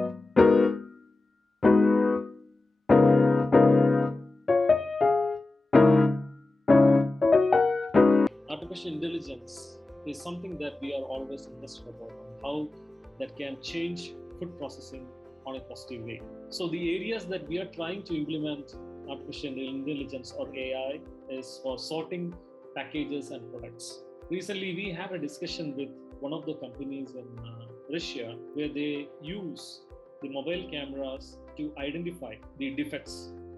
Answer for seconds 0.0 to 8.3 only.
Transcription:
upright piano
0.36 G#3 B3 D#4 F#4 A#4
1.63 G#3 B3 D#4 F#4 B4
2.89 C#3 G#3 B3 D#4 F4 A#4
3.52 C#3 G#3 B3 D#4 F4 A#4
4.48 F4 C#5
4.69 D#5
5.01 G#4 F5
5.73 C#3 G#3 C#4 D#4 E4 A#4
6.68 C#3 G#3 C#4 D#4 E4 C#5
7.22 E4 C#5
7.32 F#4 D#5
7.53 A#4 F#5
7.94 G#3 C#4 D#4 F#4 B4

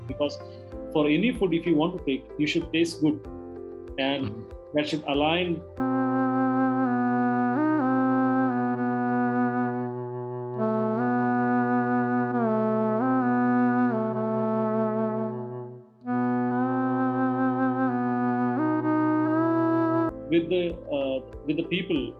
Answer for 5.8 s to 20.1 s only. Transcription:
duduk
Already playing: B2 C4
6.87 B3
7.58 D#4
7.81 C4
8.51 B3
8.76 B3
10.57 A3
10.99 B3
12.33 A3
13.02 C4
13.23 B3
13.93 A3
14.14 A3
16.03 B2 B3
16.51 C4
17.89 B3
18.59 D#4
18.82 D#4
19.27 E4

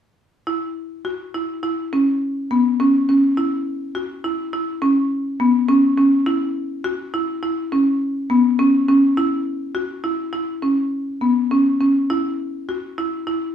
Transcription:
marimba
0.47 E4
1.05 F#4
1.34 E4
1.63 E4
1.93 C#4
2.51 B3
2.80 C#4
3.09 C#4
3.37 E4
3.95 F#4
4.24 E4
4.53 E4
4.82 C#4
5.40 B3
5.69 C#4
5.98 C#4
6.26 E4
6.84 F#4
7.14 E4
7.43 E4
7.72 C#4
8.30 B3
8.59 C#4
8.89 C#4
9.17 E4
9.75 F#4
10.04 E4
10.33 E4
10.62 C#4
11.21 B3
11.51 C#4
11.81 C#4
12.10 E4
12.69 F#4
12.98 E4
13.27 E4

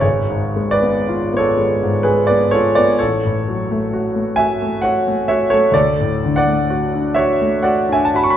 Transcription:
grand piano
0.00 G#1 G#4 C#5
0.30 G#2
0.56 G#3
0.71 B4 D5
0.82 B3
1.09 F4
1.33 B3 C#5
1.38 A4
1.57 G#3
1.83 G#2
2.03 G#3 G#4 B4
2.27 B3 B4 D5
2.51 F4 A4 C#5
2.75 B3 B4 D5
2.99 A1 A4 C#5
3.25 A2
3.48 F#3
3.71 A3
3.93 F#4
4.16 A3
4.36 F#4 E5 G#5
4.62 A3
4.81 F#4 C#5 F#5
5.08 A3
5.28 F#4 C#5 E5
5.50 A3 A4 C#5
5.72 D2 A4 D5
6.00 A2
6.25 D3
6.36 D5 F#5
6.47 A3
6.70 F#4
6.94 D4
7.15 F#4 C#5 E5
7.41 A3
7.63 F#4 D5 F#5
7.89 D4 G#5
7.93 E5
8.05 A5
8.14 F#4 B5
8.24 C#6
8.30 B5

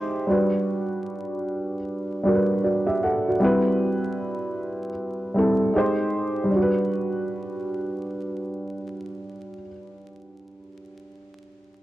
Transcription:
upright piano
Already playing: G#3 D#4 G4 C5 E5
0.27 G3 D4 F#4
0.32 B4
2.23 G3 D4 F#4
2.28 A#4
2.35 B4
2.64 F#4 D5
2.87 G4 E5
3.03 A4 F#5
3.28 F#4 D5
3.40 G3 C4 E4
3.44 B4
5.34 G3 C4 E4
5.39 A4
5.73 G#3 D#4 G4
5.78 C5
6.44 G3
6.50 D4
6.56 F#4
6.62 B4

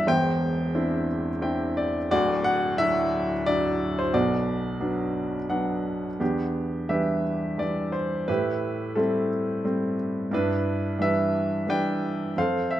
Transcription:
grand piano
0.07 E1 E2 C5 G5
0.74 C4 D4 E4
1.42 C4 D4 E4 G5
1.77 D5
2.11 D1 D2 F#4 D5
2.44 F#5
2.77 F#3 D4 E4 E5
3.46 F#3 D4 E4 D5
3.99 C5
4.13 B1 B2 F#4 D5
4.80 F#3 B3 D4
5.50 F#3 B3 D4 F#5
6.19 E2 B3 D4 G4
6.89 E3 G3 D4 G4 B4 E5
7.58 E3 G3 D4 D5
7.92 C5
8.28 A2 E4 G4 B4
8.95 G3 A3 C4 E4 A4
9.64 G3 A3 C4
10.31 G2 D4 E4 B4
10.98 E3 G3 D4 B4 E5
11.67 E3 G3 D4 B4 D5 G5
12.36 F2 A4 C5 F5
12.71 E5

